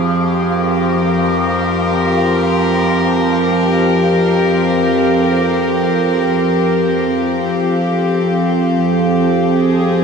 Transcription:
Already playing: F2 F3 C4 G4 G#4 F5
0.53 A#4
5.21 F2 F3
9.54 G#4

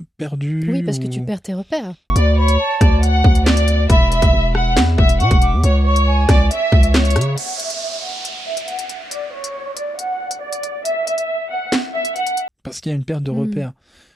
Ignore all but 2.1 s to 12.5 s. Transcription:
2.16 D2 D5, closed hi-hat
2.37 C#5 B5
2.48 closed hi-hat
2.59 A5
2.81 D2 D5, kick, cross-stick, closed hi-hat
3.03 F#5, closed hi-hat
3.24 D2, kick
3.35 closed hi-hat
3.46 D5, snare, clap
3.57 closed hi-hat
3.68 closed hi-hat
3.90 E1 E5 B5, kick, closed hi-hat
4.11 E5, closed hi-hat
4.22 E1, kick, closed hi-hat
4.33 E1
4.55 F#5, cross-stick
4.77 E2, snare, clap, closed hi-hat
4.98 E1 E5, kick
5.09 closed hi-hat
5.20 B2 F#5 C#6, closed hi-hat
5.31 E1, kick, closed hi-hat
5.42 D6, closed hi-hat
5.53 E2
5.64 C#2 C#5, closed hi-hat
5.85 C#5 C#6
5.96 closed hi-hat
6.07 G#5
6.29 C#2 D5, kick, cross-stick, snare, closed hi-hat
6.51 E5, closed hi-hat
6.72 C#2, kick
6.83 closed hi-hat
6.94 C#5, snare, clap
7.05 closed hi-hat
7.10 closed hi-hat
7.16 C#3, cross-stick, closed hi-hat
7.21 closed hi-hat
7.38 F#5, closed hi-hat, downlifter
7.59 E5, closed hi-hat
7.70 closed hi-hat
8.03 F#5
8.25 closed hi-hat
8.46 E5
8.57 closed hi-hat
8.68 F#5, closed hi-hat
8.79 closed hi-hat
8.89 closed hi-hat
9.11 D5, closed hi-hat
9.33 C#5
9.44 closed hi-hat
9.77 D5, closed hi-hat
9.98 F#5, closed hi-hat
10.31 closed hi-hat
10.42 D5
10.53 closed hi-hat
10.63 closed hi-hat
10.85 E5, closed hi-hat
11.07 E5, closed hi-hat
11.18 closed hi-hat
11.50 F#5
11.72 snare, clap, closed hi-hat
11.94 E5
12.05 closed hi-hat
12.16 F#5, closed hi-hat
12.27 closed hi-hat
12.37 closed hi-hat

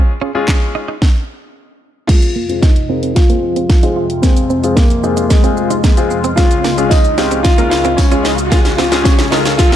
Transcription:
Already playing: G#3 C#4 F4 G#4
0.21 C#4 F4 G#4
0.35 G#3 C#4 F4 G#4, muted clean electric guitar stroke
0.48 muted clean electric guitar stroke, kick, snare, clap
0.75 D#4
0.88 D#4
1.02 kick, snare
2.07 F2 C3 G#3 C4 F4 G#4, kick, snare, closed hi-hat, crash, riser
2.22 closed hi-hat
2.36 A#3
2.49 G#3 C4 F4 G#4, muted clean electric guitar stroke, closed hi-hat
2.61 D#4, muted clean electric guitar stroke, kick, snare, closed hi-hat
2.76 closed hi-hat
2.89 G#3 C4 F4 A#4
3.03 C4, closed hi-hat
3.15 F4, kick, snare, closed hi-hat
3.29 G#3 A#3 C4 F4 G#4, closed hi-hat
3.43 muted clean electric guitar stroke
3.56 C4, closed hi-hat
3.70 muted clean electric guitar stroke, kick, snare, closed hi-hat
3.83 G#3 C4 D#4 F4 G#4, closed hi-hat
3.96 F4
4.10 closed hi-hat
4.22 G#3 A#3 C4 F4 G#4, kick, snare, closed hi-hat, shaker
4.37 closed hi-hat, shaker
4.50 C4, shaker
4.63 G#3 C4 F4 G#4, muted clean electric guitar stroke, closed hi-hat, shaker
4.75 A#3, muted clean electric guitar stroke, kick, snare, closed hi-hat, shaker
4.90 closed hi-hat, shaker
5.03 G#3 C4 D#4 F4 G#4, shaker
5.17 D#4, closed hi-hat, shaker
5.29 G#3, kick, snare, closed hi-hat, shaker
5.43 G#3 C4 F4 G#4, closed hi-hat, shaker
5.57 muted clean electric guitar stroke, shaker
5.70 D#4, closed hi-hat, shaker
5.84 A#3, kick, snare, closed hi-hat, shaker
5.97 G#3 C4 F4 G#4, closed hi-hat, shaker
6.10 muted clean electric guitar stroke, shaker
6.24 C4, closed hi-hat, shaker
6.36 C#2 C#3 G#3 C#4 F4 G#4, kick, snare, closed hi-hat, shaker
6.51 closed hi-hat, shaker
6.64 A#3, snare, open hi-hat, shaker
6.78 G#3 C#4 F4 G#4, muted clean electric guitar stroke, closed hi-hat, shaker
6.89 D#4, muted clean electric guitar stroke, kick, snare, closed hi-hat, tambourine, shaker
7.04 closed hi-hat, shaker
7.18 G#3 C4 C#4 F4 G4, snare, open hi-hat, shaker
7.31 C4, closed hi-hat, shaker
7.43 F4, kick, snare, closed hi-hat, shaker
7.58 G#3 A#3 C#4 F4 A#4, closed hi-hat, shaker
7.70 F4, muted clean electric guitar stroke, snare, open hi-hat, shaker
7.85 C4, closed hi-hat, shaker
7.97 C#4, muted clean electric guitar stroke, kick, snare, closed hi-hat, tambourine, shaker
8.11 G#3 C#4 F4 G#4, closed hi-hat, shaker
8.23 D#4, snare, open hi-hat, shaker
8.38 closed hi-hat, shaker
8.50 G#3 A#3 C#4 F4 G#4, kick, snare, closed hi-hat, shaker
8.65 snare, closed hi-hat, shaker
8.77 C4 F4, snare, open hi-hat, shaker
8.92 G#3 C#4 F4 G#4, muted clean electric guitar stroke, snare, closed hi-hat, shaker
9.03 C#4, muted clean electric guitar stroke, kick, snare, closed hi-hat, tambourine, shaker
9.19 snare, closed hi-hat, shaker
9.30 G#3 C#4 D#4 F4 A#4, snare, open hi-hat, shaker
9.45 C#4, snare, closed hi-hat, shaker
9.57 F4, kick, snare, closed hi-hat, shaker
9.72 G#3 C#4 F4, snare

